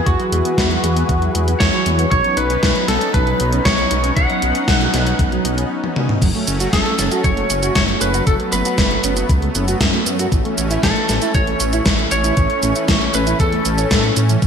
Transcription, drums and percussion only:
0.07 kick, closed hi-hat
0.20 closed hi-hat
0.32 closed hi-hat
0.45 closed hi-hat
0.58 kick, snare, closed hi-hat
0.71 closed hi-hat
0.84 closed hi-hat
0.97 closed hi-hat
1.09 kick, closed hi-hat
1.22 closed hi-hat
1.35 closed hi-hat
1.48 closed hi-hat
1.60 kick, snare, closed hi-hat
1.73 closed hi-hat
1.86 closed hi-hat
1.99 closed hi-hat
2.12 kick, closed hi-hat
2.24 closed hi-hat
2.37 closed hi-hat
2.50 closed hi-hat
2.63 kick, snare, closed hi-hat
2.76 closed hi-hat
2.88 snare, closed hi-hat
3.01 closed hi-hat
3.14 kick, closed hi-hat
3.27 closed hi-hat
3.40 closed hi-hat
3.53 closed hi-hat
3.65 kick, snare, closed hi-hat
3.78 closed hi-hat
3.91 closed hi-hat
4.04 closed hi-hat
4.17 kick, closed hi-hat
4.30 closed hi-hat
4.42 closed hi-hat
4.55 closed hi-hat
4.68 kick, snare, closed hi-hat
4.81 closed hi-hat
4.94 snare, closed hi-hat
5.07 closed hi-hat
5.19 kick, closed hi-hat
5.32 closed hi-hat
5.45 closed hi-hat
5.58 closed hi-hat
5.84 high tom
5.96 mid tom
6.09 mid tom
6.22 kick, closed hi-hat, crash, shaker
6.35 closed hi-hat
6.48 closed hi-hat, shaker
6.60 closed hi-hat, shaker
6.73 kick, snare, closed hi-hat, shaker
6.86 closed hi-hat
6.99 snare, closed hi-hat, shaker
7.12 closed hi-hat, shaker
7.24 kick, closed hi-hat, shaker
7.37 closed hi-hat
7.50 closed hi-hat, shaker
7.63 closed hi-hat, shaker
7.75 kick, snare, closed hi-hat, shaker
7.88 closed hi-hat
8.01 closed hi-hat, shaker
8.14 closed hi-hat, shaker
8.27 kick, closed hi-hat, shaker
8.40 closed hi-hat
8.52 closed hi-hat, shaker
8.65 closed hi-hat, shaker
8.78 kick, snare, closed hi-hat, shaker
8.91 closed hi-hat
9.04 closed hi-hat, shaker
9.17 closed hi-hat, shaker
9.29 kick, closed hi-hat, shaker
9.42 closed hi-hat
9.55 closed hi-hat, shaker
9.68 closed hi-hat, shaker
9.81 kick, snare, closed hi-hat, shaker
9.94 closed hi-hat
10.06 closed hi-hat, shaker
10.19 closed hi-hat, shaker
10.32 kick, closed hi-hat, shaker
10.45 closed hi-hat
10.58 closed hi-hat, shaker
10.71 closed hi-hat, shaker
10.83 kick, snare, closed hi-hat, shaker
10.96 closed hi-hat
11.09 snare, closed hi-hat, shaker
11.22 closed hi-hat, shaker
11.34 kick, closed hi-hat, shaker
11.47 closed hi-hat
11.60 closed hi-hat, shaker
11.73 closed hi-hat, shaker
11.86 kick, snare, closed hi-hat, shaker
11.99 closed hi-hat
12.11 closed hi-hat, shaker
12.24 closed hi-hat, shaker
12.37 kick, closed hi-hat, shaker
12.50 closed hi-hat
12.63 closed hi-hat, shaker
12.76 closed hi-hat, shaker
12.88 kick, snare, closed hi-hat, shaker
13.01 closed hi-hat
13.14 closed hi-hat, shaker
13.27 closed hi-hat, shaker
13.40 kick, closed hi-hat, shaker
13.52 closed hi-hat
13.65 closed hi-hat, shaker
13.78 closed hi-hat, shaker
13.91 kick, snare, closed hi-hat, shaker
14.04 closed hi-hat
14.17 closed hi-hat, shaker
14.29 closed hi-hat, shaker
14.42 kick, closed hi-hat, shaker

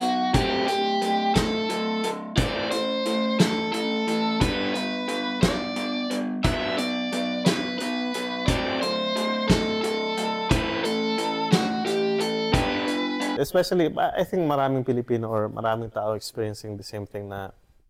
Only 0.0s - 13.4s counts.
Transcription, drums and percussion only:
0.00 closed hi-hat
0.34 kick, closed hi-hat
0.68 closed hi-hat
1.02 closed hi-hat
1.35 kick, snare, closed hi-hat
1.70 closed hi-hat
2.04 closed hi-hat
2.37 kick, closed hi-hat
2.72 closed hi-hat
3.06 closed hi-hat
3.40 snare, closed hi-hat
3.74 closed hi-hat
4.08 closed hi-hat
4.41 kick, closed hi-hat
4.75 closed hi-hat
5.08 closed hi-hat
5.43 kick, snare, closed hi-hat
5.76 closed hi-hat
6.11 closed hi-hat
6.44 kick, closed hi-hat
6.78 closed hi-hat
7.12 closed hi-hat
7.46 snare, closed hi-hat
7.80 closed hi-hat
8.14 closed hi-hat
8.48 kick, closed hi-hat
8.82 closed hi-hat
9.17 closed hi-hat
9.50 kick, snare, closed hi-hat
9.84 closed hi-hat
10.17 closed hi-hat
10.51 kick, closed hi-hat
10.85 closed hi-hat
11.18 closed hi-hat
11.52 snare, closed hi-hat
11.87 closed hi-hat
12.20 closed hi-hat
12.54 kick, closed hi-hat
12.88 closed hi-hat
13.21 closed hi-hat

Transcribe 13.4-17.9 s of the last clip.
Especially, I think maraming Pilipino or maraming tao experiencing the same thing na